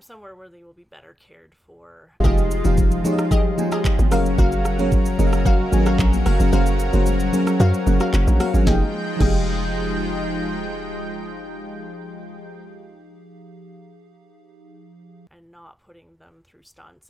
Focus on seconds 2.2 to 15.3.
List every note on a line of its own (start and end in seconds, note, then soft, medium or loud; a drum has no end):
2.20 2.24 F3 medium
2.20 4.08 F3 medium
2.20 2.56 F3 medium
2.20 4.08 G#3 loud
2.20 2.24 D#4 medium
2.20 4.08 D#4 medium
2.20 4.08 F4 medium
2.20 2.25 G4 medium
2.20 2.74 G4 loud
2.20 2.25 G#4 medium
2.20 4.13 C5 loud
2.20 2.26 F5 loud
2.24 2.62 F1 loud
2.24 2.57 D#4 medium
2.24 2.57 G4 medium
2.24 2.74 G#4 medium
2.24 2.57 G#4 medium
2.24 2.74 D#5 loud
2.24 2.57 F5 medium
2.24 kick loud
2.24 low conga medium
2.24 shaker medium
2.38 shaker medium
2.51 shaker medium
2.64 3.02 F1 loud
2.64 2.97 F3 medium
2.64 2.97 D#4 medium
2.64 2.97 G4 medium
2.64 2.97 G#4 medium
2.64 2.98 F5 loud
2.64 high conga medium
2.64 shaker soft
2.78 kick loud
2.78 low conga medium
2.78 shaker medium
2.91 shaker medium
3.04 3.48 F3 medium
3.04 3.48 D#4 medium
3.04 3.48 G4 medium
3.04 3.48 G#4 medium
3.04 3.12 C#5 medium
3.04 high conga medium
3.04 low conga medium
3.04 shaker medium
3.13 3.52 D#5 loud
3.19 cross-stick loud
3.19 shaker medium
3.31 3.40 G4 loud
3.31 3.40 G#4 medium
3.31 3.41 D#5 loud
3.31 kick loud
3.31 low conga medium
3.31 shaker medium
3.57 4.11 F3 medium
3.57 4.12 D#4 medium
3.57 4.11 G#4 medium
3.57 4.12 G5 medium
3.57 4.12 G#5 loud
3.57 high conga medium
3.57 shaker medium
3.72 3.80 G4 medium
3.72 3.81 G#4 medium
3.72 3.81 D#5 medium
3.72 cross-stick loud
3.72 shaker soft
3.85 kick loud
3.85 clap loud
3.85 shaker medium
3.99 4.13 G#1 loud
3.99 high conga medium
3.99 shaker medium
4.11 4.37 F#1 loud
4.11 4.65 F#3 medium
4.11 8.63 F#3 medium
4.11 4.65 C#4 medium
4.11 8.63 C#4 medium
4.11 4.21 F#4 medium
4.11 8.63 F#4 medium
4.11 4.65 G#4 medium
4.11 4.21 A#4 medium
4.11 8.63 A#4 medium
4.11 4.66 A#4 medium
4.11 4.21 F5 medium
4.11 4.66 F5 loud
4.11 cross-stick loud
4.11 open hi-hat medium
4.11 high conga medium
4.11 shaker medium
4.26 shaker medium
4.38 5.15 F#1 loud
4.38 4.88 F#4 loud
4.38 4.88 A#4 medium
4.38 4.88 F5 loud
4.38 kick loud
4.38 low conga medium
4.38 shaker medium
4.52 shaker medium
4.65 cross-stick medium
4.65 shaker medium
4.79 5.11 F#3 medium
4.79 5.11 C#4 medium
4.79 5.11 G#4 medium
4.79 5.12 A#4 medium
4.79 5.12 C#5 loud
4.79 high conga medium
4.79 shaker soft
4.92 kick loud
4.92 low conga medium
4.92 shaker medium
5.06 shaker medium
5.18 5.68 F#1 loud
5.18 5.62 F#3 medium
5.18 5.62 C#4 medium
5.18 5.62 G#4 medium
5.18 5.63 A#4 medium
5.18 5.26 D#5 medium
5.18 high conga medium
5.18 low conga medium
5.18 shaker medium
5.27 5.66 F5 loud
5.33 cross-stick loud
5.33 shaker medium
5.45 5.55 F#4 medium
5.45 5.55 A#4 medium
5.45 5.55 F5 loud
5.45 kick loud
5.45 low conga medium
5.45 shaker medium
5.72 5.97 G#1 medium
5.72 6.26 F#3 medium
5.72 6.26 C#4 medium
5.72 6.26 G#4 medium
5.72 5.80 A4 medium
5.72 6.27 G#5 loud
5.72 high conga medium
5.72 shaker medium
5.80 6.30 A#4 medium
5.86 5.95 F#4 medium
5.86 5.95 A#4 medium
5.86 5.95 F5 medium
5.86 cross-stick loud
5.86 shaker soft
5.99 6.24 A#1 loud
5.99 kick loud
5.99 clap loud
5.99 shaker medium
6.13 high conga medium
6.13 shaker medium
6.26 6.39 F#1 medium
6.26 6.35 F#4 medium
6.26 6.35 A#4 medium
6.26 6.35 F5 medium
6.26 cross-stick medium
6.26 open hi-hat medium
6.26 high conga medium
6.26 shaker medium
6.39 6.52 F#1 medium
6.39 6.50 F#3 medium
6.39 6.50 C#4 medium
6.39 6.50 G#4 medium
6.39 6.51 A#4 medium
6.39 6.51 F5 loud
6.39 shaker medium
6.52 6.90 F#1 loud
6.52 6.85 F#3 medium
6.52 6.85 C#4 medium
6.52 7.02 F#4 loud
6.52 6.85 G#4 medium
6.52 7.02 A#4 medium
6.52 6.86 A#4 medium
6.52 6.86 C5 loud
6.52 7.02 F5 loud
6.52 low conga medium
6.52 shaker medium
6.66 shaker medium
6.80 shaker medium
6.93 7.30 F#1 loud
6.93 7.25 F#3 medium
6.93 7.25 C#4 medium
6.93 7.26 G#4 medium
6.93 7.26 A#4 medium
6.93 7.26 C5 loud
6.93 high conga medium
6.93 shaker soft
7.06 low conga medium
7.06 shaker medium
7.20 shaker medium
7.32 7.76 F#3 medium
7.32 7.76 C#4 medium
7.32 7.77 G#4 medium
7.32 7.77 A#4 medium
7.32 7.77 C#5 loud
7.32 high conga medium
7.32 low conga medium
7.32 shaker medium
7.47 cross-stick loud
7.47 shaker medium
7.60 7.73 F#2 loud
7.60 7.69 F#4 medium
7.60 7.69 A#4 medium
7.60 7.69 F5 loud
7.60 low conga medium
7.60 shaker medium
7.74 shaker medium
7.86 8.00 F#1 loud
7.86 8.40 F#3 medium
7.86 8.40 C#4 medium
7.86 8.40 G#4 medium
7.86 8.41 A#4 medium
7.86 8.41 F#5 loud
7.86 high conga medium
7.86 shaker medium
8.00 8.09 F#4 medium
8.00 8.09 A#4 medium
8.00 8.09 F5 medium
8.00 cross-stick loud
8.00 shaker soft
8.13 8.26 F#1 loud
8.13 clap loud
8.13 shaker medium
8.27 8.39 A#1 loud
8.27 high conga medium
8.27 shaker medium
8.40 8.49 F#4 medium
8.40 8.49 A#4 medium
8.40 8.50 F5 medium
8.40 cross-stick loud
8.40 open hi-hat medium
8.40 high conga medium
8.40 shaker medium
8.54 8.66 G#1 medium
8.54 8.64 F#3 medium
8.54 8.64 C#4 medium
8.54 8.65 G#4 medium
8.54 8.65 A#4 medium
8.54 8.65 F5 medium
8.54 shaker medium
8.63 8.82 F1 loud
8.63 8.80 F3 medium
8.63 12.61 F3 medium
8.63 12.61 G#3 loud
8.63 8.81 D#4 medium
8.63 12.61 D#4 medium
8.63 8.82 G#4 medium
8.63 8.82 D#5 medium
8.63 12.61 G5 medium
8.63 kick loud
8.63 snare medium
8.63 high conga medium
8.67 8.83 G4 medium
8.67 8.84 G#4 medium
8.67 8.83 G5 loud
8.72 8.85 F5 medium
9.17 13.15 F1 loud
9.17 13.11 F3 medium
9.17 13.13 D#4 medium
9.17 13.14 G#4 medium
9.17 13.15 D#5 medium
9.17 kick loud
9.17 crash medium
9.17 high conga medium
9.21 13.15 G4 medium
9.21 13.17 G#4 medium
9.21 13.15 G5 loud
9.25 13.19 F5 medium